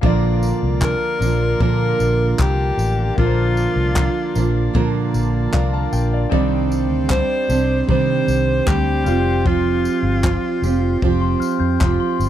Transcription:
0.01 fingered electric bass A#1, steel-string acoustic guitar A#2 D3 F3 A#3 D4 A#4, grand piano A#3 F4, harmonium F4 A#4 D5 A#5, kick
0.06 grand piano D5
0.43 tambourine
0.63 fingered electric bass C2
0.81 steel-string acoustic guitar F3 A#3 D4 A#4, alto saxophone A#4, kick, clap
1.20 fingered electric bass A#1, steel-string acoustic guitar F3 A#3 D4 A#4, tambourine
1.60 steel-string acoustic guitar A#2 D3 F3 A#3 D4 A#4, fingered electric bass A#2, alto saxophone A#4, kick
2.00 fingered electric bass A#1, tambourine
2.38 fingered electric bass C2, steel-string acoustic guitar F3 A#3 D4 A#4, alto saxophone G4, kick, clap
2.77 fingered electric bass A1, tambourine
3.15 fingered electric bass A#1, steel-string acoustic guitar A#2 D3 F3 A#3 D4, grand piano A#3 F4, alto saxophone F4, kick
3.19 grand piano A#4, steel-string acoustic guitar A#4, harmonium A5
3.26 grand piano C5
3.57 tambourine
3.76 fingered electric bass C2
3.96 steel-string acoustic guitar F3 A#3 D4 A#4, kick, clap
4.35 fingered electric bass A#1, steel-string acoustic guitar F3 A#3 D4 A#4, tambourine
4.73 steel-string acoustic guitar A#2 D3 F3 A#3 D4 A#4, fingered electric bass A#2, kick
5.14 fingered electric bass A#1, tambourine
5.52 fingered electric bass C2, steel-string acoustic guitar F3 A#3 D4 A#4, grand piano D5 F5, kick, clap
5.73 grand piano F5 A5
5.93 fingered electric bass A#1, grand piano G5, tambourine
6.13 grand piano D5 F5
6.29 fingered electric bass C2, steel-string acoustic guitar C3 D#3 G3 C4 D4 G4, grand piano C4 D#4, harmonium C4 D5 G5 C6, kick
6.34 grand piano D5
6.72 tambourine
6.90 fingered electric bass D2
7.09 steel-string acoustic guitar G3 C4 D4 G4, alto saxophone C5, kick, clap
7.48 fingered electric bass C2, steel-string acoustic guitar G3 C4 D4 G4, tambourine
7.87 steel-string acoustic guitar C3 D#3 G3 C4 D4 G4, fingered electric bass C3, alto saxophone C5, kick
8.28 fingered electric bass C2, tambourine
8.66 fingered electric bass D2, steel-string acoustic guitar G3 C4 D4 G4, alto saxophone G4, kick, clap
9.04 fingered electric bass F1, grand piano G3 F4, harmonium F4 C5 G5, steel-string acoustic guitar G4, tambourine
9.08 steel-string acoustic guitar C4 F4, grand piano C5
9.45 steel-string acoustic guitar F3 C4 F4 G4, alto saxophone F4, kick
9.85 tambourine
10.03 fingered electric bass G1
10.23 steel-string acoustic guitar F3 C4 F4 G4, kick, clap
10.62 fingered electric bass F1, steel-string acoustic guitar F4 G4, tambourine
10.66 steel-string acoustic guitar C4
11.02 fingered electric bass F1, steel-string acoustic guitar F3 C4 F4 G4, kick
11.21 glockenspiel C6
11.40 glockenspiel F6, muted fingered electric bass stroke, tambourine
11.60 fingered electric bass F2, glockenspiel G6
11.81 fingered electric bass F1, steel-string acoustic guitar F3 C4 F4 G4, kick, clap
12.00 glockenspiel C6
12.20 fingered electric bass G1, tambourine

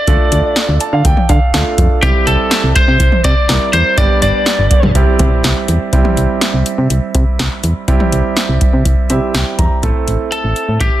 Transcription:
Already playing: lead electric guitar D5
0.07 fm bass D2, grand piano A3 D4 F4 A4, kick, closed hi-hat
0.32 fm bass D2, closed hi-hat
0.56 snare, closed hi-hat
0.69 fm bass D2
0.80 grand piano A5, closed hi-hat
0.93 fm bass D3, grand piano F5
1.05 fm bass D2, grand piano G5, kick, closed hi-hat
1.17 mid tom
1.29 fm bass D3, grand piano F5, kick, closed hi-hat
1.54 fm bass D2, grand piano A3 D4 F4 A4 F5, snare, closed hi-hat
1.78 fm bass F2, kick, closed hi-hat
2.03 fm bass C2, grand piano G3 C4 E4 G4, lead electric guitar G4, kick, closed hi-hat
2.27 fm bass C2, lead electric guitar A4, closed hi-hat
2.51 snare, closed hi-hat
2.64 fm bass C2
2.76 lead electric guitar C5, kick, closed hi-hat
2.88 fm bass C3
3.00 fm bass C2, kick, closed hi-hat
3.12 mid tom
3.24 fm bass C3, lead electric guitar D5, kick, closed hi-hat
3.49 fm bass C2, grand piano G3 C4 E4 A#4, snare, closed hi-hat
3.73 fm bass E2, lead electric guitar C5, closed hi-hat
3.98 fm bass G1, grand piano G3 B3 D4 G4, lead electric guitar D5, kick, closed hi-hat
4.22 fm bass G1, lead electric guitar D5, closed hi-hat
4.46 snare, closed hi-hat
4.59 fm bass G1
4.71 kick, closed hi-hat
4.83 fm bass G2, mid tom
4.95 fm bass C2, grand piano G3 C4 E4 G4, kick, closed hi-hat
5.19 fm bass C3, kick, closed hi-hat, mid tom
5.44 fm bass C2, snare, closed hi-hat
5.68 fm bass E2, closed hi-hat
5.93 fm bass C2, grand piano G3 C4 E4 G4, kick, closed hi-hat
6.05 mid tom
6.17 fm bass C2, closed hi-hat
6.41 snare, closed hi-hat
6.54 fm bass C2
6.66 closed hi-hat
6.78 fm bass C3
6.90 fm bass C2, closed hi-hat
7.15 fm bass C3, kick, closed hi-hat
7.39 fm bass C2, snare, closed hi-hat
7.64 fm bass E2, closed hi-hat
7.88 fm bass C2, grand piano G3 C4 E4 G4, kick, closed hi-hat
8.00 mid tom
8.12 fm bass C2, closed hi-hat
8.37 snare, closed hi-hat
8.49 fm bass C2
8.61 kick, closed hi-hat
8.73 fm bass C3
8.85 fm bass C2, kick, closed hi-hat
9.10 fm bass C3, grand piano G3 C4 E4 G4 E5, closed hi-hat
9.34 fm bass C2, grand piano G5, snare, closed hi-hat
9.59 fm bass E2, grand piano A#5, kick, closed hi-hat
9.83 fm bass A1, grand piano A3 C4 E4 A4, kick, closed hi-hat
10.07 fm bass A1, closed hi-hat
10.32 lead electric guitar A4, closed hi-hat
10.44 fm bass A1
10.56 closed hi-hat
10.68 fm bass A2
10.80 fm bass A1, lead electric guitar G4, kick, closed hi-hat

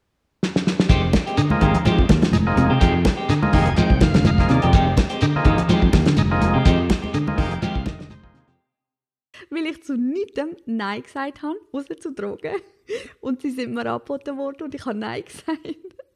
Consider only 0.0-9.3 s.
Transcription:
0.43 snare
0.56 snare
0.67 snare
0.80 snare
0.89 fingered electric bass F1, clean electric guitar D#3 G#3 C4 G4, kick, closed hi-hat, low conga, shekere
1.03 muted clean electric guitar stroke
1.13 muted clean electric guitar stroke, kick, snare, closed hi-hat, high conga, shekere
1.26 clean electric guitar G#3 C4 G4, closed hi-hat
1.37 clean electric guitar D3, tonewheel organ D#4 G#4, muted clean electric guitar stroke, closed hi-hat, shekere
1.50 tonewheel organ F3 A#3 D#4 G#4, muted fingered electric bass stroke, high conga
1.61 fingered electric bass G#1, clean electric guitar D#3 G#3 C4 G4, kick, closed hi-hat, low conga, shekere
1.74 muted clean electric guitar stroke, closed hi-hat, low conga
1.85 clean electric guitar D#3 F3 G#3 C4 G4, muted fingered electric bass stroke, closed hi-hat, high conga, shekere
1.98 fingered electric bass F2, muted clean electric guitar stroke, kick
2.09 fingered electric bass D#2, clean electric guitar D#3, muted clean electric guitar stroke, kick, snare, closed hi-hat, high conga, shekere
2.22 clean electric guitar F3, snare, closed hi-hat, high conga
2.31 fingered electric bass F1, tonewheel organ D#4 G#4, closed hi-hat, high conga, shekere
2.47 tonewheel organ F3 A#3 D#4 G#4, muted clean electric guitar stroke
2.56 fingered electric bass F1, clean electric guitar C3, muted clean electric guitar stroke, closed hi-hat, high conga, shekere
2.70 clean electric guitar C3 G#3 C4 G4
2.79 fingered electric bass F2, clean electric guitar D#3 G#3 C4 G4, kick, closed hi-hat, low conga, shekere
2.93 muted clean electric guitar stroke
3.05 muted clean electric guitar stroke, kick, snare, closed hi-hat, high conga, shekere
3.17 clean electric guitar G#3 C4 G4
3.29 clean electric guitar D3, tonewheel organ D#4 G#4, muted clean electric guitar stroke, snare, closed hi-hat, shekere
3.42 tonewheel organ F3 A#3 D#4 G#4, muted fingered electric bass stroke, high conga
3.53 fingered electric bass F1, clean electric guitar D#3 G#3 C4 G4, tonewheel organ G#5, kick, open hi-hat, low conga, shekere
3.66 muted clean electric guitar stroke, closed hi-hat, low conga
3.76 clean electric guitar D#3 F3 G#3 C4, tonewheel organ G5, muted clean electric guitar stroke, closed hi-hat, high conga, shekere
3.90 fingered electric bass C2, muted clean electric guitar stroke, kick
4.01 fingered electric bass F1, clean electric guitar D#3, tonewheel organ F5, muted clean electric guitar stroke, kick, snare, closed hi-hat, high conga, shekere
4.14 clean electric guitar D3, snare, closed hi-hat, high conga
4.25 tonewheel organ D#4 G#4 F5, closed hi-hat, high conga, shekere
4.38 tonewheel organ F3 A#3 D#4 G#4, muted clean electric guitar stroke, kick, snare
4.49 fingered electric bass D#2, clean electric guitar C3, tonewheel organ D5, muted clean electric guitar stroke, snare, closed hi-hat, shekere
4.62 fingered electric bass F2, clean electric guitar C3 G#3 C4 G4, closed hi-hat
4.73 fingered electric bass F1, clean electric guitar D#3 G#3 C4 G4, kick, closed hi-hat, low conga, shekere
4.87 muted clean electric guitar stroke
4.97 muted clean electric guitar stroke, kick, snare, closed hi-hat, high conga, shekere
5.10 clean electric guitar G#3 C4 G4, closed hi-hat
5.21 clean electric guitar D3, tonewheel organ D#4 G4, muted clean electric guitar stroke, closed hi-hat, shekere
5.35 tonewheel organ F3 A#3 D#4 G#4, muted fingered electric bass stroke
5.44 fingered electric bass G#1, clean electric guitar D#3 G#3 C4 G4, kick, closed hi-hat, low conga, shekere
5.58 muted clean electric guitar stroke, closed hi-hat, low conga
5.68 clean electric guitar D#3 F3 G#3 C4 G4, muted fingered electric bass stroke, closed hi-hat, high conga, shekere
5.82 fingered electric bass F2, muted clean electric guitar stroke, kick
5.92 fingered electric bass D#2, clean electric guitar D#3, muted clean electric guitar stroke, kick, snare, closed hi-hat, high conga, shekere
6.06 clean electric guitar D3, snare, closed hi-hat
6.17 fingered electric bass F1, tonewheel organ D#4 G#4, closed hi-hat, high conga, shekere
6.30 tonewheel organ F3 A#3 D#4 G#4, muted clean electric guitar stroke
6.41 fingered electric bass F1, muted clean electric guitar stroke, closed hi-hat, high conga, shekere
6.54 clean electric guitar C3 G#3 C4 G4
6.65 fingered electric bass F2, clean electric guitar D#3 G#3 C4 G4, kick, closed hi-hat, low conga, shekere
6.79 muted clean electric guitar stroke
6.89 muted clean electric guitar stroke, kick, snare, closed hi-hat, high conga, shekere
7.02 clean electric guitar G#3 C4 G4, high conga
7.14 clean electric guitar D3, tonewheel organ D#4 G#4, muted clean electric guitar stroke, closed hi-hat, shekere
7.27 tonewheel organ F3 A#3 D#4 G#4, muted fingered electric bass stroke, high conga
7.38 fingered electric bass F1, clean electric guitar D#3 G#3 C4 G4, tonewheel organ G5, kick, open hi-hat, low conga, shekere
7.51 muted clean electric guitar stroke, closed hi-hat
7.62 clean electric guitar D#3 F3 G#3 C4 G4, tonewheel organ F5, closed hi-hat, high conga, shekere
7.75 fingered electric bass C2, muted clean electric guitar stroke, kick
7.86 fingered electric bass F1, clean electric guitar D#3, tonewheel organ D#5, muted clean electric guitar stroke, kick, snare, closed hi-hat, high conga, shekere
7.99 clean electric guitar D3, snare, closed hi-hat
8.10 tonewheel organ D#4 G#4 C5, closed hi-hat, high conga, shekere
8.23 tonewheel organ F3 A#3 D#4 G#4, muted clean electric guitar stroke, kick
8.34 fingered electric bass D#2, clean electric guitar C3, muted clean electric guitar stroke, snare, closed hi-hat, shekere
8.47 fingered electric bass F2, clean electric guitar C3 G#3 C4 G4, snare, closed hi-hat

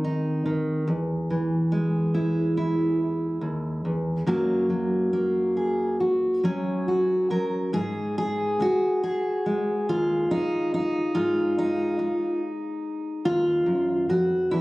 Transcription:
Already playing: steel-string acoustic guitar G#2 D#3 C4
0.04 steel-string acoustic guitar D#4
0.46 steel-string acoustic guitar D#3
0.87 steel-string acoustic guitar E2
1.30 steel-string acoustic guitar E3
1.72 steel-string acoustic guitar G#3
2.14 steel-string acoustic guitar E4
2.57 steel-string acoustic guitar E4
3.41 steel-string acoustic guitar D#2
3.85 steel-string acoustic guitar E2
4.26 steel-string acoustic guitar F#2 F#3 A#3 F#4
4.70 steel-string acoustic guitar F#3
5.13 steel-string acoustic guitar A#3
5.57 steel-string acoustic guitar G#4
6.00 steel-string acoustic guitar F#4
6.44 steel-string acoustic guitar F#3 C#4
6.88 steel-string acoustic guitar F#4
7.30 steel-string acoustic guitar F#3 A#4
7.73 steel-string acoustic guitar G#2 G#4
8.18 steel-string acoustic guitar G#4
8.60 steel-string acoustic guitar F#4, muted steel-string acoustic guitar stroke
9.04 steel-string acoustic guitar G#4
9.46 steel-string acoustic guitar G#3
9.89 steel-string acoustic guitar D#2 F4
10.31 steel-string acoustic guitar D#4, muted steel-string acoustic guitar stroke
10.74 steel-string acoustic guitar D#4
11.15 steel-string acoustic guitar G#2 F4
11.58 steel-string acoustic guitar D#4
11.99 muted steel-string acoustic guitar stroke
13.25 steel-string acoustic guitar D#2 F4
13.66 steel-string acoustic guitar F#2
14.09 steel-string acoustic guitar F2 F#4
14.51 steel-string acoustic guitar E2 E4

